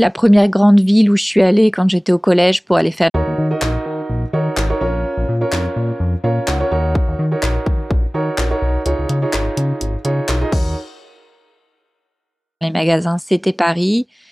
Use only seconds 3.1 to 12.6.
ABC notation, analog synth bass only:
X:1
M:4/4
L:1/16
Q:1/4=126
K:Ebm
V:1 name="Analog synth bass" clef=bass
E,, E,, E,2 B,,,2 E,2 B,,,2 E,2 A,,,2 B,,,2- | B,,, B,,, B,,2 F,,2 B,,2 F,,2 B,,2 D,,2 E,,2- | E,, E,, E,2 B,,,2 E,2 B,,,2 E,2 B,,,2 C,,2 | D,, D,, D,2 A,,,2 D,2 A,,,2 D,2 C,,2 E,,2 |
z16 |]